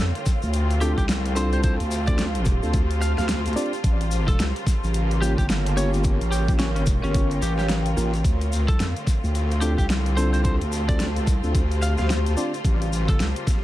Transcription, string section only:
Already playing: D3 A3 C4 F4
3.83 C#3 G3 A#3
8.24 D3 A3 C4 F4
12.65 C#3 G3 A#3

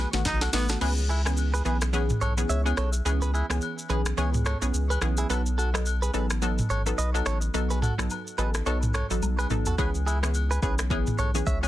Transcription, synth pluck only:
0.13 D#3 A3 B3 F#4
0.53 D#3 A3 B3 F#4
0.81 E3 B3 C#4 G#4
1.25 E3 B3 C#4 G#4
1.65 E3 B3 C#4 G#4
1.93 E3 B3 C#4 G#4
2.37 E3 B3 C#4 G#4
2.65 E3 B3 C#4 G#4
3.05 E3 B3 C#4 G#4
3.50 E3 B3 C#4 G#4
3.89 E3 B3 C#4 G#4
4.17 E3 B3 C#4 G#4
4.62 E3 B3 C#4 G#4
5.01 E3 B3 C#4 G#4
5.30 F#3 B3 D#4 A4
5.74 F#3 B3 D#4 A4
6.14 F#3 B3 D#4 A4
6.42 F#3 B3 D#4 A4
6.86 F#3 B3 D#4 A4
7.14 F#3 B3 D#4 A4
7.54 F#3 B3 D#4 A4
7.98 F#3 B3 D#4 A4
8.38 F#3 B3 D#4 A4
8.66 F#3 B3 D#4 A4
9.10 F#3 B3 D#4 A4
9.50 F#3 B3 D#4 A4
9.78 E3 B3 C#4 G#4
10.23 E3 B3 C#4 G#4
10.62 E3 B3 C#4 G#4
10.91 E3 B3 C#4 G#4
11.35 E3 B3 C#4 G#4
11.63 E3 B3 C#4 G#4

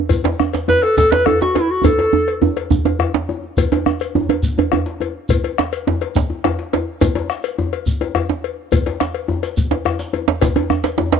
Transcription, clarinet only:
0.69 B4
0.83 A4
0.97 A4
1.11 B4
1.26 A4
1.41 F#4
1.56 E4
1.71 F#4
1.85 A4

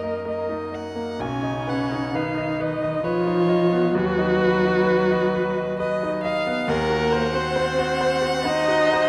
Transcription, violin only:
Already playing: D#5
0.27 D#5
0.74 F#5
1.20 G#5
1.69 F#5
2.15 F5
2.61 D#5
3.04 C#5
3.94 B4
5.79 D#5
6.23 F5
6.69 F#5

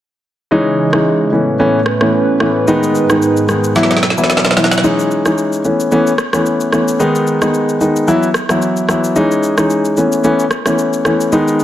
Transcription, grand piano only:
0.51 E3 G#3 C#4 D#4
0.93 E3 G#3 C#4 D#4
1.32 E3 A3 B3 C#4
1.59 E3 A3 B3 C#4
2.01 E3 A3 B3 C#4
2.40 E3 A3 B3 C#4
2.67 D#3 G#3 B3 D#4
3.09 D#3 G#3 B3 D#4
3.48 D#3 G#3 B3 D#4
3.75 E3 F#3 B3 E4
4.17 E3 F#3 B3 E4
4.57 E3 F#3 B3 E4
4.84 E3 G#3 C#4 D#4
5.25 E3 G#3 C#4 D#4
5.64 E3 A3 B3 C#4
5.91 E3 A3 B3 C#4
6.33 E3 A3 B3 C#4
6.72 E3 A3 B3 C#4
6.99 D#3 G#3 B3 D#4
7.42 D#3 G#3 B3 D#4
7.80 D#3 G#3 B3 D#4
8.08 E3 F#3 B3 E4
8.49 E3 F#3 B3 E4
8.89 E3 F#3 B3 E4
9.16 E3 G#3 C#4 D#4
9.58 E3 G#3 C#4 D#4
9.97 E3 A3 B3 C#4
10.24 E3 A3 B3 C#4
10.66 E3 A3 B3 C#4
11.05 E3 A3 B3 C#4
11.32 D#3 G#3 B3 D#4

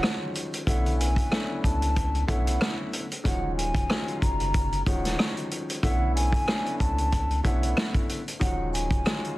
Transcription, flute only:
Already playing: F#5
0.68 F#5
0.98 G#5
1.63 A5
2.28 F#5
3.26 F#5
3.57 G#5
4.21 A#5
4.87 F#5
5.84 F#5
6.15 G#5
6.79 A5
7.45 F#5
8.41 F#5
8.73 G#5

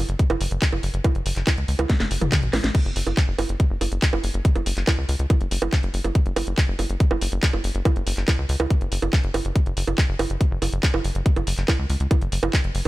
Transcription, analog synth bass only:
0.09 F#1
0.30 F#1
0.41 F#1
0.51 F#1
0.73 F#1
0.83 F#1
0.94 F#1
1.15 F#1
1.26 F#1
1.36 F#1
1.58 C#2
1.68 C#2
1.79 C#2
2.00 F#1
2.11 F#1
2.21 F#1
2.43 A1
2.53 A1
2.64 A1
2.85 F#1
2.96 F#1
3.07 F#1
3.28 F#1
3.39 F#1
3.49 F#1
3.70 F#1
3.81 F#1
3.92 F#1
4.13 F#1
4.24 F#1
4.34 F#1
4.56 F#1
4.66 F#1
4.77 F#1
4.98 C#2
5.09 C#2
5.19 C#2
5.41 F#1
5.51 F#1
5.62 F#1
5.83 F#1
5.94 F#1
6.04 F#1
6.26 F#1
6.36 F#1
6.47 F#1
6.68 F#1
6.79 F#1
6.90 F#1
7.11 F#1
7.21 F#1
7.32 F#1
7.53 F#1
7.64 F#1
7.75 F#1
7.96 F#1
8.07 F#1
8.17 F#1
8.39 C#2
8.49 C#2
8.60 C#2
8.81 F#1
8.92 F#1
9.02 F#1
9.24 F#1
9.34 F#1
9.45 F#1
9.66 F#1
9.77 F#1
9.87 F#1
10.09 F#1
10.19 F#1
10.30 F#1
10.51 F#1
10.62 F#1
10.73 F#1
10.94 F#1
11.04 F#1
11.15 F#1
11.36 F#1
11.47 F#1
11.58 F#1
11.79 C#2
11.90 C#2
12.00 C#2
12.22 F#1
12.32 F#1
12.43 F#1
12.64 F#1
12.75 F#1

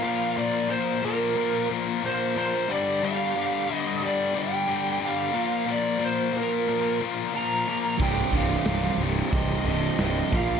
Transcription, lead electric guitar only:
0.03 F5
0.37 D5
0.70 C5
1.05 A#4
2.06 C5
2.38 C5
2.72 D5
3.05 F5
3.76 D#5
4.06 D5
4.39 G5
5.06 F5
5.71 D5
6.04 C5
6.37 A#4
7.36 A#5
8.02 G5
8.37 F5
9.34 D#5
9.67 D#5
10.03 D#5
10.37 F5

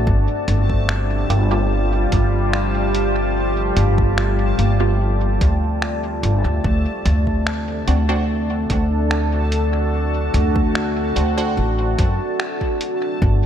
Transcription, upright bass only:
0.07 G1
0.48 G1
1.30 G1
2.12 G1
3.77 G1
4.59 G1
5.41 D2
6.23 G1
6.45 D2
6.64 D2
7.06 D2
7.88 D2
8.70 D2
10.34 D2
11.16 D2
11.57 A1
11.99 F#2
13.22 G1

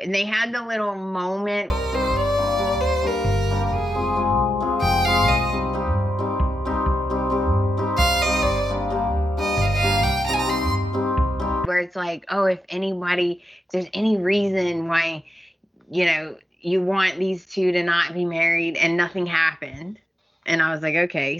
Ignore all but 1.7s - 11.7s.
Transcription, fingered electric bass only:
Already playing: C2
2.13 G1
2.78 D2
3.24 G1
3.71 F1
4.35 C2
4.82 F1
5.28 C2
5.92 G2
6.40 C2
6.86 C2
7.52 G2
7.98 C2
8.46 G1
9.10 D2
9.57 G1
10.05 C2
10.70 G2
11.17 C2

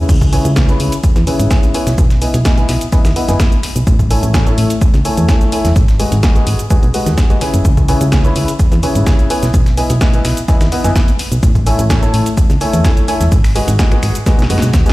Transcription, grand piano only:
Already playing: C#3 E4 B4 C#5 G#5
0.33 C#3 E4 B4 C#5 G#5
0.56 C#3 E4 B4 C#5 G#5
0.69 C#3 E4 B4 C#5 B5
1.27 C#3 E4 B4 C#5 G#5
1.51 C#3 E4 B4 C#5 G#5
1.74 B3 E4 B4 C#5 G#5
2.22 B3 E4 B4 D#5 G#5
2.45 B3 E4 B4 D#5 G#5
2.58 B3 E4 B4 D#5 G#5
2.92 B3 E4 B4 D#5 G#5
3.16 B3 E4 B4 D#5 F#5
3.29 B3 E4 B4 D#5 G#5
4.11 A3 E4 A4 C#5 G#5
4.34 A3 E4 A4 C#5 G#5
4.47 A3 E4 A4 C#5 A5
5.05 A3 E4 A4 C#5 G#5
5.29 A3 E4 A4 C#5 G#5
5.52 E4 A4 C#5 G#5
6.00 G#3 F#4 B4 D#5 G#5
6.23 G#3 F#4 B4 D#5 G#5
6.36 G#3 F#4 B4 D#5 G#5
6.70 G#3 F#4 B4 D#5 G#5
6.94 G#3 F#4 B4 D#5 F#5
7.30 G#3 F#4 B4 D#5 G#5
7.41 C#3 E4 B4 C#5 G#5
7.89 C#3 E4 B4 C#5 G#5
8.12 C#3 E4 B4 C#5 G#5
8.25 C#3 E4 B4 C#5 B5
8.83 C#3 E4 B4 C#5 G#5
9.07 C#3 E4 B4 C#5 G#5
9.30 B3 E4 B4 C#5 G#5
9.77 B3 E4 B4 D#5 G#5
10.01 B3 E4 B4 D#5 G#5
10.14 B3 E4 B4 D#5 G#5
10.48 B3 E4 B4 D#5 G#5
10.72 B3 E4 B4 D#5 F#5
10.84 B3 E4 B4 D#5 G#5
11.66 A3 E4 A4 C#5 G#5
11.90 A3 E4 A4 C#5 G#5
12.02 A3 E4 A4 C#5 A5
12.61 A3 E4 A4 C#5 G#5
12.85 A3 E4 A4 C#5 G#5
13.08 E4 A4 C#5 G#5
13.55 G#3 F#4 B4 D#5 G#5
13.79 G#3 F#4 B4 D#5 G#5
13.91 G#3 F#4 B4 D#5 G#5
14.26 G#3 F#4 B4 D#5 G#5
14.50 G#3 F#4 B4 D#5 F#5
14.86 G#3 F#4 B4 D#5 G#5

